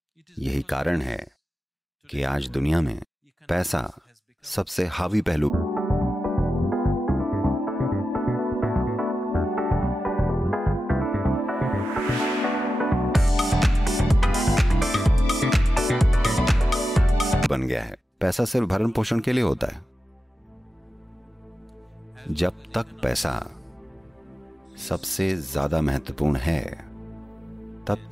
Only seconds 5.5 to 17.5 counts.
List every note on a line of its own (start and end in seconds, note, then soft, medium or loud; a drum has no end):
5.53 5.61 E2 medium
5.53 5.86 G3 medium
5.53 6.47 G3 medium
5.53 5.86 A3 medium
5.53 5.86 D4 medium
5.53 5.87 F#4 loud
5.53 6.47 D5 medium
5.53 6.48 F#5 medium
5.53 6.47 A5 medium
5.77 6.01 D4 medium
5.77 6.01 F#4 medium
5.77 6.01 G4 medium
5.77 6.01 A4 loud
5.89 5.97 E1 medium
5.89 6.22 G3 medium
5.89 6.22 A3 medium
5.89 6.22 D4 medium
5.89 6.22 F#5 medium
6.01 6.08 B1 medium
6.24 6.46 G3 medium
6.24 6.46 A3 medium
6.24 6.46 D4 medium
6.24 6.48 D4 medium
6.24 6.46 F#4 medium
6.24 6.48 F#4 medium
6.24 6.48 G4 medium
6.24 6.49 B4 medium
6.24 muted slap bass stroke soft
6.37 6.62 E1 medium
6.48 6.69 G#3 medium
6.48 6.69 B3 medium
6.48 7.19 F4 medium
6.48 6.70 F4 medium
6.48 6.70 G4 medium
6.48 7.19 B4 medium
6.61 6.68 G2 medium
6.72 7.05 G#3 medium
6.72 7.05 B3 medium
6.72 6.90 B3 loud
6.72 6.90 F4 medium
6.72 7.06 F4 medium
6.72 6.90 G#4 loud
6.72 7.06 G5 medium
6.85 6.92 G1 medium
7.08 7.19 C2 medium
7.08 7.41 A3 medium
7.08 7.20 B3 medium
7.08 7.41 C4 medium
7.08 7.41 D4 medium
7.08 7.41 E4 medium
7.08 7.20 F4 medium
7.08 7.19 G#4 loud
7.19 7.58 D4 medium
7.19 7.58 E4 medium
7.19 8.14 E4 medium
7.19 7.58 A4 medium
7.19 8.14 D5 medium
7.19 9.32 A5 medium
7.19 muted slap bass stroke soft
7.32 7.39 G2 loud
7.43 7.51 C2 loud
7.43 7.77 A3 medium
7.43 7.77 C4 medium
7.43 7.77 D4 medium
7.43 7.77 E4 loud
7.67 7.91 D4 loud
7.67 7.91 E4 loud
7.67 7.91 A4 loud
7.79 7.87 C3 medium
7.79 8.12 A3 medium
7.79 8.12 C4 medium
7.79 8.12 D4 medium
7.79 8.13 E4 medium
7.91 7.99 G2 medium
8.15 8.36 A3 medium
8.15 8.36 B3 medium
8.15 8.53 B3 medium
8.15 9.33 D4 medium
8.15 8.36 D4 medium
8.15 8.54 D4 medium
8.15 8.36 F#4 medium
8.15 8.54 A4 loud
8.15 9.33 B4 medium
8.15 muted slap bass stroke soft
8.27 8.34 B2 medium
8.38 8.60 A3 medium
8.38 8.60 B3 medium
8.38 8.60 D4 medium
8.38 8.60 F#4 medium
8.51 muted slap bass stroke soft
8.62 8.70 A2 medium
8.62 8.96 A3 medium
8.62 8.81 B3 loud
8.62 8.96 B3 medium
8.62 8.96 D4 medium
8.62 8.81 D4 medium
8.62 8.81 E4 loud
8.62 8.96 F#4 medium
8.75 8.82 B1 medium
8.87 8.94 A2 loud
8.98 9.31 A3 medium
8.98 9.31 B3 medium
8.98 9.10 B3 medium
8.98 9.31 D4 medium
8.98 9.10 D4 medium
8.98 9.10 E4 loud
8.98 9.32 F#4 medium
9.22 muted clean electric guitar stroke soft
9.34 9.42 E2 medium
9.34 9.67 G3 medium
9.34 10.29 G3 medium
9.34 9.67 A3 medium
9.34 9.68 D4 medium
9.34 9.68 F#4 loud
9.34 10.29 D5 medium
9.34 10.29 F#5 medium
9.34 10.29 A5 medium
9.58 9.82 D4 medium
9.58 9.82 F#4 loud
9.58 9.82 G4 loud
9.58 9.82 A4 loud
9.70 9.78 E1 medium
9.70 10.03 G3 medium
9.70 10.03 A3 medium
9.70 10.03 D4 medium
9.70 10.03 F#5 medium
9.82 9.90 B1 medium
10.05 10.26 G3 medium
10.05 10.27 A3 medium
10.05 10.27 D4 medium
10.05 10.29 D4 medium
10.05 10.27 F#4 medium
10.05 10.29 F#4 medium
10.05 10.29 G4 medium
10.05 10.29 B4 medium
10.05 muted slap bass stroke soft
10.18 10.43 E1 medium
10.29 10.50 G#3 medium
10.29 10.50 B3 medium
10.29 11.00 F4 medium
10.29 10.50 F4 medium
10.29 10.51 G4 medium
10.29 11.00 B4 medium
10.42 10.49 G2 medium
10.53 10.86 G#3 medium
10.53 10.86 B3 medium
10.53 10.71 B3 loud
10.53 10.86 F4 medium
10.53 10.71 F4 medium
10.53 10.71 G#4 loud
10.53 10.87 G5 medium
10.66 10.73 G1 medium
10.89 11.01 C2 medium
10.89 11.22 A3 medium
10.89 11.01 B3 medium
10.89 11.22 C4 medium
10.89 11.22 D4 medium
10.89 11.22 E4 loud
10.89 11.01 F4 medium
10.89 11.01 G4 medium
11.01 11.39 D4 medium
11.01 11.39 E4 medium
11.01 11.95 E4 medium
11.01 11.39 A4 medium
11.01 11.95 D5 medium
11.01 11.95 A5 medium
11.01 muted slap bass stroke soft
11.14 11.21 G2 loud
11.24 11.32 C2 loud
11.24 11.58 A3 medium
11.24 11.58 C4 medium
11.24 11.58 D4 medium
11.24 11.58 E4 loud
11.24 noise sweep medium
11.48 11.72 D4 medium
11.48 11.72 E4 loud
11.48 11.72 F#4 loud
11.60 11.68 C3 medium
11.60 11.93 A3 medium
11.60 11.93 C4 medium
11.60 11.93 D4 medium
11.60 11.93 E4 medium
11.72 11.80 G2 medium
11.95 12.17 A3 medium
11.95 12.17 B3 medium
11.95 12.35 B3 medium
11.95 12.17 D4 medium
11.95 13.14 D4 medium
11.95 12.35 D4 medium
11.95 12.17 F#4 medium
11.95 12.35 A4 loud
11.95 13.14 B4 medium
11.95 13.14 A5 medium
11.95 muted slap bass stroke soft
12.08 12.16 B2 medium
12.19 12.41 A3 medium
12.19 12.41 B3 medium
12.19 12.41 D4 medium
12.19 12.41 F#4 loud
12.43 12.77 A3 medium
12.43 12.77 B3 medium
12.43 12.62 B3 medium
12.43 12.77 D4 medium
12.43 12.62 D4 loud
12.43 12.77 F#4 medium
12.43 12.62 F#4 loud
12.79 13.12 A3 medium
12.79 13.12 B3 medium
12.79 12.92 B3 medium
12.79 13.12 D4 medium
12.79 12.92 D4 medium
12.79 13.13 F#4 medium
12.79 12.92 B4 loud
12.91 13.06 B1 loud
13.04 muted clean electric guitar stroke soft
13.15 13.23 E2 loud
13.15 13.48 G3 medium
13.15 14.10 G3 medium
13.15 13.48 A3 medium
13.15 13.28 D4 loud
13.15 13.49 D4 medium
13.15 13.28 F#4 loud
13.15 13.28 G4 medium
13.15 13.28 A4 loud
13.15 14.10 D5 medium
13.15 14.10 F#5 medium
13.15 13.49 F#5 loud
13.15 14.10 A5 medium
13.15 kick loud
13.15 closed hi-hat medium
13.15 crash loud
13.28 closed hi-hat medium
13.39 muted clean electric guitar stroke soft
13.39 open hi-hat loud
13.39 high woodblock medium
13.51 13.59 E1 medium
13.51 13.84 G3 medium
13.51 13.84 A3 medium
13.51 13.84 D4 medium
13.51 13.84 F#5 medium
13.51 closed hi-hat soft
13.63 13.70 B1 medium
13.63 kick loud
13.63 clap loud
13.63 closed hi-hat medium
13.75 closed hi-hat medium
13.86 14.08 G3 medium
13.86 14.08 A3 medium
13.86 14.08 D4 medium
13.86 14.08 F#4 medium
13.86 muted clean electric guitar stroke medium
13.86 muted slap bass stroke soft
13.86 open hi-hat loud
13.99 14.24 E1 medium
13.99 muted clean electric guitar stroke soft
13.99 closed hi-hat soft
14.10 14.31 G#3 medium
14.10 14.81 G#3 medium
14.10 14.32 B3 medium
14.10 14.32 F4 medium
14.10 14.32 G4 medium
14.10 14.81 F5 medium
14.10 14.81 B5 medium
14.10 kick loud
14.10 closed hi-hat medium
14.23 14.30 G2 medium
14.23 14.40 F4 loud
14.23 14.40 G4 loud
14.23 14.40 G#4 loud
14.23 14.41 B4 loud
14.23 closed hi-hat medium
14.23 high woodblock medium
14.34 14.67 G#3 medium
14.34 14.68 B3 medium
14.34 14.68 F4 medium
14.34 14.68 G5 loud
14.34 open hi-hat loud
14.47 14.54 G1 medium
14.58 muted clean electric guitar stroke medium
14.58 kick loud
14.58 clap loud
14.58 closed hi-hat medium
14.70 14.81 C2 medium
14.70 15.03 A3 medium
14.70 15.03 C4 medium
14.70 15.03 D4 medium
14.70 15.03 E4 loud
14.70 muted clean electric guitar stroke loud
14.70 closed hi-hat medium
14.82 15.20 E4 medium
14.82 16.94 A4 medium
14.82 15.20 A4 medium
14.82 15.20 C5 medium
14.82 15.20 D5 loud
14.82 15.76 E5 medium
14.82 15.76 D6 medium
14.82 muted slap bass stroke soft
14.82 open hi-hat loud
14.94 15.01 G2 loud
14.94 high woodblock medium
15.05 15.13 C2 loud
15.05 15.39 A3 medium
15.05 15.39 C4 medium
15.05 15.39 D4 medium
15.05 15.39 E4 loud
15.05 kick loud
15.05 closed hi-hat medium
15.18 closed hi-hat medium
15.29 muted clean electric guitar stroke soft
15.29 open hi-hat loud
15.29 high woodblock medium
15.41 15.49 C3 medium
15.41 15.74 A3 medium
15.41 15.74 C4 medium
15.41 15.74 D4 medium
15.41 15.75 E4 medium
15.53 15.61 G2 medium
15.53 kick loud
15.53 clap loud
15.53 closed hi-hat medium
15.66 closed hi-hat medium
15.76 15.98 A3 medium
15.76 15.98 B3 medium
15.76 15.98 D4 medium
15.76 15.98 F#4 medium
15.76 16.06 F#4 medium
15.76 16.06 A4 medium
15.76 16.06 B4 medium
15.76 16.06 D5 loud
15.76 17.46 D5 medium
15.76 15.89 A5 medium
15.76 16.95 B5 medium
15.76 muted slap bass stroke soft
15.76 open hi-hat loud
15.89 15.97 B2 medium
15.89 16.00 G5 medium
15.89 closed hi-hat soft
16.00 16.22 A3 medium
16.00 16.22 B3 medium
16.00 16.22 D4 medium
16.00 16.22 F#4 loud
16.00 16.23 F#5 medium
16.00 kick loud
16.00 closed hi-hat medium
16.13 16.31 F#4 loud
16.13 16.31 A4 medium
16.13 16.25 B4 loud
16.13 16.31 D5 loud
16.13 muted slap bass stroke soft
16.13 closed hi-hat medium
16.24 16.32 A2 loud
16.24 16.58 F#3 loud
16.24 16.58 A3 medium
16.24 16.58 B3 medium
16.24 16.58 D4 medium
16.24 16.47 E5 medium
16.24 open hi-hat loud
16.24 high woodblock medium
16.37 16.44 B1 loud
16.48 16.56 A2 loud
16.48 16.51 D5 medium
16.48 muted clean electric guitar stroke loud
16.48 kick loud
16.48 clap loud
16.48 closed hi-hat medium
16.60 16.93 A3 medium
16.60 16.93 B3 medium
16.60 16.93 D4 medium
16.60 16.93 F#4 loud
16.60 muted clean electric guitar stroke medium
16.60 closed hi-hat medium
16.72 muted clean electric guitar stroke soft
16.72 open hi-hat loud
16.72 high woodblock medium
16.96 17.04 E2 loud
16.96 17.29 G3 loud
16.96 17.46 G3 medium
16.96 17.29 A3 medium
16.96 17.29 D4 medium
16.96 17.09 F#4 loud
16.96 17.09 G4 loud
16.96 17.09 A4 medium
16.96 17.09 D5 loud
16.96 17.46 F#5 medium
16.96 17.30 F#5 loud
16.96 17.46 A5 medium
16.96 kick loud
16.96 closed hi-hat medium
17.09 closed hi-hat soft
17.20 muted clean electric guitar stroke soft
17.20 open hi-hat loud
17.20 high woodblock medium
17.32 17.39 E1 medium
17.32 17.46 G3 medium
17.32 17.46 A3 medium
17.32 17.46 D4 medium
17.32 17.46 F#5 medium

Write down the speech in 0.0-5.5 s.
यही कारण है कि आज दुनिया में पैसा सबसे हावी पहलू